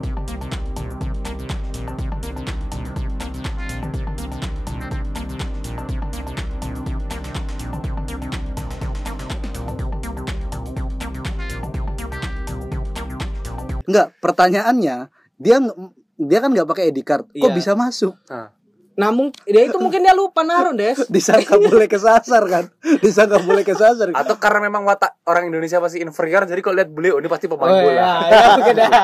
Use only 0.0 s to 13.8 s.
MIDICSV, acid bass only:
0, 0, Header, 1, 2, 480
1, 0, Start_track
1, 0, Key_signature, -3, "minor"
1, 0, Tempo, 487805
1, 33, Time_signature, 4, 2, 24, 8
1, 13588, End_track
2, 0, Start_track
2, 0, Title_t, "Acid bass"
2, 0, Program_c, 0, 38
2, 34, Note_on_c, 0, 48, 99
2, 143, Note_off_c, 0, 48, 0
2, 274, Note_on_c, 0, 58, 103
2, 347, Note_off_c, 0, 58, 0
2, 406, Note_on_c, 0, 48, 81
2, 514, Note_on_c, 0, 55, 86
2, 529, Note_off_c, 0, 48, 0
2, 586, Note_off_c, 0, 55, 0
2, 754, Note_on_c, 0, 46, 78
2, 887, Note_on_c, 0, 48, 76
2, 901, Note_off_c, 0, 46, 0
2, 975, Note_off_c, 0, 48, 0
2, 994, Note_on_c, 0, 48, 100
2, 1103, Note_off_c, 0, 48, 0
2, 1234, Note_on_c, 0, 58, 107
2, 1306, Note_off_c, 0, 58, 0
2, 1367, Note_on_c, 0, 48, 79
2, 1474, Note_on_c, 0, 55, 84
2, 1489, Note_off_c, 0, 48, 0
2, 1547, Note_off_c, 0, 55, 0
2, 1714, Note_on_c, 0, 46, 75
2, 1847, Note_on_c, 0, 48, 78
2, 1862, Note_off_c, 0, 46, 0
2, 1935, Note_off_c, 0, 48, 0
2, 1954, Note_on_c, 0, 48, 101
2, 2063, Note_off_c, 0, 48, 0
2, 2195, Note_on_c, 0, 58, 104
2, 2267, Note_off_c, 0, 58, 0
2, 2327, Note_on_c, 0, 48, 80
2, 2435, Note_on_c, 0, 55, 84
2, 2449, Note_off_c, 0, 48, 0
2, 2507, Note_off_c, 0, 55, 0
2, 2674, Note_on_c, 0, 46, 77
2, 2807, Note_on_c, 0, 48, 80
2, 2822, Note_off_c, 0, 46, 0
2, 2895, Note_off_c, 0, 48, 0
2, 2914, Note_on_c, 0, 48, 101
2, 3023, Note_off_c, 0, 48, 0
2, 3154, Note_on_c, 0, 58, 104
2, 3227, Note_off_c, 0, 58, 0
2, 3286, Note_on_c, 0, 48, 82
2, 3393, Note_on_c, 0, 55, 86
2, 3408, Note_off_c, 0, 48, 0
2, 3466, Note_off_c, 0, 55, 0
2, 3633, Note_on_c, 0, 46, 76
2, 3766, Note_on_c, 0, 48, 76
2, 3781, Note_off_c, 0, 46, 0
2, 3855, Note_off_c, 0, 48, 0
2, 3873, Note_on_c, 0, 48, 102
2, 3983, Note_off_c, 0, 48, 0
2, 4113, Note_on_c, 0, 58, 103
2, 4186, Note_off_c, 0, 58, 0
2, 4246, Note_on_c, 0, 48, 82
2, 4353, Note_on_c, 0, 55, 84
2, 4368, Note_off_c, 0, 48, 0
2, 4426, Note_off_c, 0, 55, 0
2, 4593, Note_on_c, 0, 46, 78
2, 4726, Note_on_c, 0, 48, 77
2, 4741, Note_off_c, 0, 46, 0
2, 4815, Note_off_c, 0, 48, 0
2, 4833, Note_on_c, 0, 48, 100
2, 4943, Note_off_c, 0, 48, 0
2, 5073, Note_on_c, 0, 58, 101
2, 5146, Note_off_c, 0, 58, 0
2, 5207, Note_on_c, 0, 48, 76
2, 5314, Note_on_c, 0, 55, 83
2, 5329, Note_off_c, 0, 48, 0
2, 5387, Note_off_c, 0, 55, 0
2, 5555, Note_on_c, 0, 46, 77
2, 5687, Note_on_c, 0, 48, 77
2, 5701, Note_off_c, 0, 46, 0
2, 5775, Note_off_c, 0, 48, 0
2, 5794, Note_on_c, 0, 48, 106
2, 5903, Note_off_c, 0, 48, 0
2, 6033, Note_on_c, 0, 58, 102
2, 6106, Note_off_c, 0, 58, 0
2, 6166, Note_on_c, 0, 48, 84
2, 6274, Note_on_c, 0, 55, 82
2, 6289, Note_off_c, 0, 48, 0
2, 6347, Note_off_c, 0, 55, 0
2, 6514, Note_on_c, 0, 46, 79
2, 6647, Note_on_c, 0, 48, 78
2, 6661, Note_off_c, 0, 46, 0
2, 6735, Note_off_c, 0, 48, 0
2, 6754, Note_on_c, 0, 48, 102
2, 6863, Note_off_c, 0, 48, 0
2, 6994, Note_on_c, 0, 58, 106
2, 7066, Note_off_c, 0, 58, 0
2, 7127, Note_on_c, 0, 48, 79
2, 7234, Note_on_c, 0, 55, 85
2, 7249, Note_off_c, 0, 48, 0
2, 7307, Note_off_c, 0, 55, 0
2, 7474, Note_on_c, 0, 46, 74
2, 7607, Note_on_c, 0, 48, 77
2, 7622, Note_off_c, 0, 46, 0
2, 7695, Note_off_c, 0, 48, 0
2, 7713, Note_on_c, 0, 48, 106
2, 7823, Note_off_c, 0, 48, 0
2, 7953, Note_on_c, 0, 58, 101
2, 8026, Note_off_c, 0, 58, 0
2, 8086, Note_on_c, 0, 48, 83
2, 8194, Note_on_c, 0, 55, 82
2, 8209, Note_off_c, 0, 48, 0
2, 8266, Note_off_c, 0, 55, 0
2, 8433, Note_on_c, 0, 46, 76
2, 8566, Note_on_c, 0, 48, 75
2, 8581, Note_off_c, 0, 46, 0
2, 8655, Note_off_c, 0, 48, 0
2, 8673, Note_on_c, 0, 48, 102
2, 8783, Note_off_c, 0, 48, 0
2, 8913, Note_on_c, 0, 58, 100
2, 8986, Note_off_c, 0, 58, 0
2, 9046, Note_on_c, 0, 48, 79
2, 9154, Note_on_c, 0, 55, 86
2, 9168, Note_off_c, 0, 48, 0
2, 9226, Note_off_c, 0, 55, 0
2, 9393, Note_on_c, 0, 46, 73
2, 9526, Note_on_c, 0, 48, 76
2, 9541, Note_off_c, 0, 46, 0
2, 9614, Note_off_c, 0, 48, 0
2, 9633, Note_on_c, 0, 48, 100
2, 9743, Note_off_c, 0, 48, 0
2, 9873, Note_on_c, 0, 58, 105
2, 9946, Note_off_c, 0, 58, 0
2, 10006, Note_on_c, 0, 48, 80
2, 10113, Note_on_c, 0, 55, 86
2, 10128, Note_off_c, 0, 48, 0
2, 10186, Note_off_c, 0, 55, 0
2, 10353, Note_on_c, 0, 46, 78
2, 10486, Note_on_c, 0, 48, 80
2, 10501, Note_off_c, 0, 46, 0
2, 10575, Note_off_c, 0, 48, 0
2, 10593, Note_on_c, 0, 48, 101
2, 10702, Note_off_c, 0, 48, 0
2, 10833, Note_on_c, 0, 58, 104
2, 10906, Note_off_c, 0, 58, 0
2, 10966, Note_on_c, 0, 48, 80
2, 11073, Note_on_c, 0, 55, 81
2, 11088, Note_off_c, 0, 48, 0
2, 11146, Note_off_c, 0, 55, 0
2, 11313, Note_on_c, 0, 46, 77
2, 11446, Note_on_c, 0, 48, 76
2, 11461, Note_off_c, 0, 46, 0
2, 11535, Note_off_c, 0, 48, 0
2, 11553, Note_on_c, 0, 48, 100
2, 11663, Note_off_c, 0, 48, 0
2, 11793, Note_on_c, 0, 58, 105
2, 11866, Note_off_c, 0, 58, 0
2, 11926, Note_on_c, 0, 48, 81
2, 12034, Note_on_c, 0, 55, 82
2, 12049, Note_off_c, 0, 48, 0
2, 12107, Note_off_c, 0, 55, 0
2, 12273, Note_on_c, 0, 46, 82
2, 12406, Note_on_c, 0, 48, 76
2, 12421, Note_off_c, 0, 46, 0
2, 12495, Note_off_c, 0, 48, 0
2, 12514, Note_on_c, 0, 48, 102
2, 12623, Note_off_c, 0, 48, 0
2, 12753, Note_on_c, 0, 58, 109
2, 12826, Note_off_c, 0, 58, 0
2, 12886, Note_on_c, 0, 48, 82
2, 12994, Note_on_c, 0, 55, 84
2, 13008, Note_off_c, 0, 48, 0
2, 13066, Note_off_c, 0, 55, 0
2, 13234, Note_on_c, 0, 46, 72
2, 13366, Note_on_c, 0, 48, 79
2, 13381, Note_off_c, 0, 46, 0
2, 13455, Note_off_c, 0, 48, 0
2, 13473, Note_on_c, 0, 48, 99
2, 13583, Note_off_c, 0, 48, 0
2, 13588, End_track
0, 0, End_of_file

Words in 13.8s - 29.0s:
Enggak, pertanyaannya dia dia kan nggak pakai ID card. Kok Iya. bisa masuk? namun dia itu mungkin dia lupa naruh des Disangka boleh kesasar kan? Disangka boleh kesasar. Atau karena memang watak orang Indonesia pasti inferior jadi kalau lihat beli oh ini pasti oh pemain bola. ya, ya mungkin ya